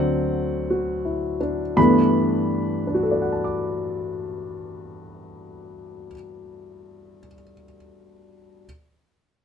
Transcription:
grand piano
Already playing: D2 D3 F#3 C4 D5 F#5
0.70 F#4
1.05 E4
1.41 D4
1.77 G2 E3 A3 B3 B5
2.87 D4
2.95 F#4
3.03 A4
3.11 D5
3.22 F#5
3.32 A5
3.44 D6

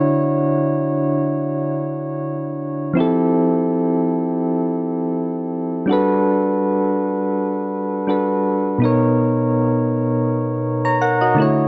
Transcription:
synth keys
Already playing: D3 D4 E4 F#4 C#5
2.94 F3 C4 E4
2.99 G4 A4
5.86 G3 D4 F#4
5.91 A4 B4
8.07 G3 D4 F#4 A4 B4
8.78 B2 B3 D#4
8.84 A#4 C#5
10.85 C#5 A#5
11.01 A#4 F#5
11.21 F#4 D#5
11.35 D3 A3 E4
11.40 F#4 C#5

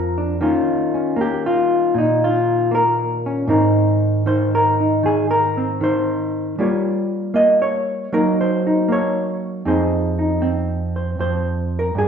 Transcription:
hollow-body jazz guitar
Already playing: F2 F3 C4 A#4
0.18 D4
0.41 D#3 A#3 C#4 F4
0.94 C#4
1.16 A#3
1.21 G4
1.46 F4
1.95 A#2 D#4
2.24 F4
2.71 A#3 A#4
3.26 C#4
3.47 G#2 D#3 C4 D#4 A#4
4.26 D#3 C5
4.55 A#4
4.80 D#4
5.03 D#3 G#4
5.31 A#4
5.57 C4
5.81 D#3 C5
6.59 G3 A#3 F4 G4 C#5
7.34 A#3 D#5
7.62 C#5
8.13 F#3 A#3 D#4 A#4
8.41 C5
8.67 D#4
8.88 A#3 C#5
9.65 F2 C4 D#4 G#4 C5
10.19 D#4
10.42 C4
10.96 C5
11.19 F2 C5
11.79 A#4
11.95 G2 G#4

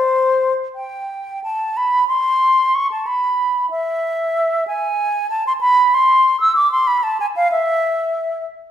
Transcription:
flute
Already playing: C5
0.75 G5
1.44 A5
1.77 B5
2.08 C6
2.75 C#6
2.92 A5
3.07 B5
3.70 E5
4.67 G#5
5.30 A5
5.47 C6
5.61 B5
5.94 C6
6.40 E6
6.56 D6
6.72 C6
6.87 B5
7.03 A5
7.20 G#5
7.36 F5
7.52 E5

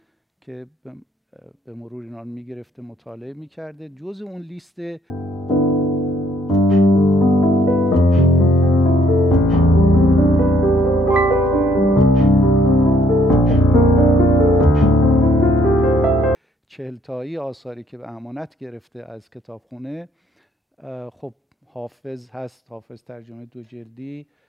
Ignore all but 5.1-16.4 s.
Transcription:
grand piano
Already playing: G2 D3 B3 E4 B4 G5
5.49 D3 B3 E4 B4
6.49 G2
6.71 G3
6.95 D3
7.21 B3
7.43 E4
7.67 B4
7.92 F2
8.17 C3
8.40 F3
8.63 C4
8.86 E4
9.08 A4
9.31 A1
9.53 E2
9.75 G3
9.94 C4
10.18 D4
10.39 B4
10.63 G4
10.84 C5
11.07 G4 G5 C6
11.14 D6 B6
11.30 B4
11.52 D4
11.75 G3
11.96 C2
12.20 G2
12.42 G3
12.65 C4
12.86 E4
13.09 A4
13.30 A#1
13.50 F2
13.74 A#3
13.98 D4
14.19 F4
14.40 A4
14.61 D2
14.82 A2
15.01 C4
15.22 E4
15.42 F4
15.64 G4
15.83 C5
16.04 E5
16.23 C5

